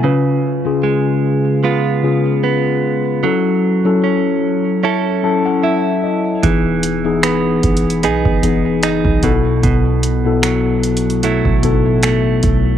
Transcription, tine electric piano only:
0, 0, Header, 1, 2, 480
1, 0, Start_track
1, 0, Key_signature, 4, "major"
1, 0, Tempo, 800000
1, 21, Time_signature, 4, 2, 24, 8
1, 7667, End_track
2, 0, Start_track
2, 0, Title_t, "Tine electric piano"
2, 0, Program_c, 0, 4
2, 0, Control_c, 0, 64, 127
2, 20, Note_on_c, 0, 49, 78
2, 23, Note_on_c, 0, 61, 73
2, 26, Note_on_c, 0, 65, 68
2, 29, Control_c, 0, 64, 0
2, 29, Note_on_c, 0, 71, 86
2, 138, Control_c, 0, 64, 127
2, 346, Note_off_c, 0, 49, 0
2, 348, Note_off_c, 0, 61, 0
2, 349, Note_off_c, 0, 65, 0
2, 351, Note_off_c, 0, 71, 0
2, 390, Note_on_c, 0, 49, 85
2, 393, Note_on_c, 0, 61, 72
2, 396, Note_on_c, 0, 65, 77
2, 400, Note_on_c, 0, 68, 92
2, 1134, Note_off_c, 0, 49, 0
2, 1135, Note_off_c, 0, 61, 0
2, 1137, Note_off_c, 0, 65, 0
2, 1139, Note_off_c, 0, 68, 0
2, 1216, Note_on_c, 0, 49, 78
2, 1219, Note_on_c, 0, 61, 71
2, 1224, Note_on_c, 0, 65, 71
2, 1226, Note_on_c, 0, 68, 85
2, 1864, Note_off_c, 0, 49, 0
2, 1866, Note_off_c, 0, 61, 0
2, 1868, Note_off_c, 0, 65, 0
2, 1869, Note_off_c, 0, 68, 0
2, 1938, Note_on_c, 0, 54, 74
2, 1941, Note_on_c, 0, 61, 72
2, 1944, Note_on_c, 0, 64, 69
2, 1948, Note_on_c, 0, 69, 83
2, 1949, Control_c, 0, 64, 0
2, 2063, Control_c, 0, 64, 127
2, 2266, Note_off_c, 0, 54, 0
2, 2267, Note_off_c, 0, 61, 0
2, 2269, Note_off_c, 0, 64, 0
2, 2271, Note_off_c, 0, 69, 0
2, 2308, Note_on_c, 0, 54, 81
2, 2311, Note_on_c, 0, 61, 75
2, 2313, Note_on_c, 0, 64, 75
2, 2317, Note_on_c, 0, 69, 89
2, 3053, Note_off_c, 0, 54, 0
2, 3054, Note_off_c, 0, 61, 0
2, 3055, Note_off_c, 0, 64, 0
2, 3057, Note_off_c, 0, 69, 0
2, 3139, Note_on_c, 0, 54, 74
2, 3142, Note_on_c, 0, 61, 67
2, 3144, Note_on_c, 0, 81, 68
2, 3145, Note_on_c, 0, 64, 71
2, 3148, Note_on_c, 0, 69, 83
2, 3263, Note_off_c, 0, 81, 0
2, 3272, Note_on_c, 0, 78, 65
2, 3374, Note_off_c, 0, 78, 0
2, 3384, Note_on_c, 0, 76, 71
2, 3606, Note_off_c, 0, 76, 0
2, 3622, Note_on_c, 0, 75, 63
2, 3786, Note_off_c, 0, 54, 0
2, 3787, Note_off_c, 0, 61, 0
2, 3788, Note_off_c, 0, 64, 0
2, 3790, Note_off_c, 0, 69, 0
2, 3845, Note_off_c, 0, 75, 0
2, 3856, Note_on_c, 0, 52, 77
2, 3858, Note_on_c, 0, 59, 74
2, 3862, Note_on_c, 0, 63, 68
2, 3865, Note_on_c, 0, 68, 85
2, 3868, Control_c, 0, 64, 0
2, 3984, Control_c, 0, 64, 127
2, 4184, Note_off_c, 0, 52, 0
2, 4185, Note_off_c, 0, 59, 0
2, 4187, Note_off_c, 0, 63, 0
2, 4189, Note_off_c, 0, 68, 0
2, 4227, Note_on_c, 0, 52, 86
2, 4229, Note_on_c, 0, 59, 71
2, 4231, Note_on_c, 0, 63, 75
2, 4235, Note_on_c, 0, 68, 94
2, 4972, Note_off_c, 0, 52, 0
2, 4973, Note_off_c, 0, 59, 0
2, 4974, Note_off_c, 0, 63, 0
2, 4976, Note_off_c, 0, 68, 0
2, 5060, Note_on_c, 0, 52, 76
2, 5061, Note_on_c, 0, 59, 74
2, 5064, Note_on_c, 0, 63, 72
2, 5069, Note_on_c, 0, 68, 81
2, 5535, Note_off_c, 0, 59, 0
2, 5537, Note_off_c, 0, 63, 0
2, 5538, Note_on_c, 0, 47, 87
2, 5540, Note_off_c, 0, 52, 0
2, 5542, Note_on_c, 0, 59, 75
2, 5544, Note_on_c, 0, 63, 66
2, 5545, Note_off_c, 0, 68, 0
2, 5548, Note_on_c, 0, 69, 99
2, 5550, Control_c, 0, 64, 0
2, 5584, Note_on_c, 0, 64, 78
2, 5585, Note_off_c, 0, 63, 0
2, 5659, Control_c, 0, 64, 127
2, 6076, Note_off_c, 0, 47, 0
2, 6078, Note_off_c, 0, 59, 0
2, 6081, Note_off_c, 0, 69, 0
2, 6099, Note_off_c, 0, 64, 0
2, 6150, Note_on_c, 0, 47, 88
2, 6155, Note_on_c, 0, 59, 75
2, 6157, Note_on_c, 0, 64, 78
2, 6160, Note_on_c, 0, 69, 93
2, 6894, Note_off_c, 0, 47, 0
2, 6896, Note_off_c, 0, 59, 0
2, 6897, Note_off_c, 0, 64, 0
2, 6899, Note_off_c, 0, 69, 0
2, 6979, Note_on_c, 0, 47, 78
2, 6982, Note_on_c, 0, 59, 70
2, 6985, Note_on_c, 0, 63, 55
2, 6988, Note_on_c, 0, 69, 89
2, 7024, Note_on_c, 0, 64, 72
2, 7025, Note_off_c, 0, 63, 0
2, 7625, Note_off_c, 0, 47, 0
2, 7627, Note_off_c, 0, 59, 0
2, 7630, Note_off_c, 0, 69, 0
2, 7648, Note_off_c, 0, 64, 0
2, 7667, End_track
0, 0, End_of_file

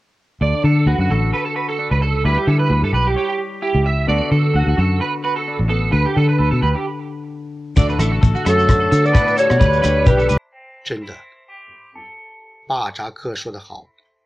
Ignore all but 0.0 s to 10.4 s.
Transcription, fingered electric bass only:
0, 0, Header, 1, 2, 480
1, 0, Start_track
1, 0, Key_signature, 2, "major"
1, 0, Tempo, 459770
1, 429, Time_signature, 4, 2, 24, 8
1, 10836, End_track
2, 0, Start_track
2, 0, Title_t, "Fingered electric bass"
2, 0, Program_c, 0, 33
2, 424, Note_on_c, 0, 38, 66
2, 546, Note_off_c, 0, 38, 0
2, 663, Note_on_c, 0, 50, 74
2, 889, Note_off_c, 0, 50, 0
2, 899, Note_on_c, 0, 38, 78
2, 1021, Note_off_c, 0, 38, 0
2, 1028, Note_on_c, 0, 42, 72
2, 1135, Note_off_c, 0, 42, 0
2, 1149, Note_on_c, 0, 33, 72
2, 1372, Note_off_c, 0, 33, 0
2, 1996, Note_on_c, 0, 37, 67
2, 2323, Note_off_c, 0, 37, 0
2, 2345, Note_on_c, 0, 38, 73
2, 2466, Note_off_c, 0, 38, 0
2, 2581, Note_on_c, 0, 50, 74
2, 2808, Note_off_c, 0, 50, 0
2, 2818, Note_on_c, 0, 38, 80
2, 2943, Note_off_c, 0, 38, 0
2, 2949, Note_on_c, 0, 43, 68
2, 3050, Note_off_c, 0, 43, 0
2, 3056, Note_on_c, 0, 35, 72
2, 3285, Note_off_c, 0, 35, 0
2, 3911, Note_on_c, 0, 37, 75
2, 4240, Note_off_c, 0, 37, 0
2, 4264, Note_on_c, 0, 38, 84
2, 4386, Note_off_c, 0, 38, 0
2, 4505, Note_on_c, 0, 50, 75
2, 4729, Note_off_c, 0, 50, 0
2, 4745, Note_on_c, 0, 38, 77
2, 4866, Note_off_c, 0, 38, 0
2, 4873, Note_on_c, 0, 38, 72
2, 4978, Note_off_c, 0, 38, 0
2, 4991, Note_on_c, 0, 42, 79
2, 5213, Note_off_c, 0, 42, 0
2, 5840, Note_on_c, 0, 33, 66
2, 6165, Note_off_c, 0, 33, 0
2, 6187, Note_on_c, 0, 38, 81
2, 6307, Note_off_c, 0, 38, 0
2, 6436, Note_on_c, 0, 50, 79
2, 6655, Note_off_c, 0, 50, 0
2, 6672, Note_on_c, 0, 38, 72
2, 6790, Note_off_c, 0, 38, 0
2, 6808, Note_on_c, 0, 47, 69
2, 6906, Note_off_c, 0, 47, 0
2, 6916, Note_on_c, 0, 38, 73
2, 7032, Note_off_c, 0, 38, 0
2, 8107, Note_on_c, 0, 38, 81
2, 8331, Note_off_c, 0, 38, 0
2, 8337, Note_on_c, 0, 33, 89
2, 8566, Note_off_c, 0, 33, 0
2, 8590, Note_on_c, 0, 33, 77
2, 8709, Note_off_c, 0, 33, 0
2, 8833, Note_on_c, 0, 42, 77
2, 9278, Note_off_c, 0, 42, 0
2, 9311, Note_on_c, 0, 50, 84
2, 9533, Note_off_c, 0, 50, 0
2, 9925, Note_on_c, 0, 47, 83
2, 10019, Note_off_c, 0, 47, 0
2, 10026, Note_on_c, 0, 38, 80
2, 10250, Note_off_c, 0, 38, 0
2, 10277, Note_on_c, 0, 38, 76
2, 10497, Note_off_c, 0, 38, 0
2, 10510, Note_on_c, 0, 35, 70
2, 10733, Note_off_c, 0, 35, 0
2, 10759, Note_on_c, 0, 37, 77
2, 10836, Note_off_c, 0, 37, 0
2, 10836, End_track
0, 0, End_of_file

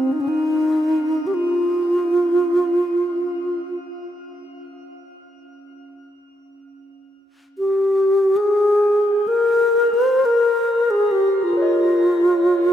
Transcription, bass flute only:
0, 0, Header, 1, 2, 480
1, 0, Start_track
1, 0, Tempo, 500000
1, 12218, End_track
2, 0, Start_track
2, 0, Title_t, "Bass flute"
2, 0, Program_c, 0, 73
2, 0, Note_on_c, 0, 60, 57
2, 121, Note_on_c, 0, 63, 64
2, 135, Note_off_c, 0, 60, 0
2, 200, Note_on_c, 0, 61, 59
2, 214, Note_off_c, 0, 63, 0
2, 271, Note_on_c, 0, 63, 72
2, 286, Note_off_c, 0, 61, 0
2, 1217, Note_on_c, 0, 67, 53
2, 1231, Note_off_c, 0, 63, 0
2, 1287, Note_on_c, 0, 65, 69
2, 1301, Note_off_c, 0, 67, 0
2, 3623, Note_off_c, 0, 65, 0
2, 7281, Note_on_c, 0, 67, 64
2, 8033, Note_on_c, 0, 68, 77
2, 8047, Note_off_c, 0, 67, 0
2, 8906, Note_on_c, 0, 70, 75
2, 8920, Note_off_c, 0, 68, 0
2, 9544, Note_on_c, 0, 72, 81
2, 9559, Note_off_c, 0, 70, 0
2, 9842, Note_on_c, 0, 70, 72
2, 9857, Note_off_c, 0, 72, 0
2, 10468, Note_on_c, 0, 68, 80
2, 10483, Note_off_c, 0, 70, 0
2, 10670, Note_on_c, 0, 67, 78
2, 10684, Note_off_c, 0, 68, 0
2, 10976, Note_on_c, 0, 65, 71
2, 10990, Note_off_c, 0, 67, 0
2, 12218, Note_off_c, 0, 65, 0
2, 12218, End_track
0, 0, End_of_file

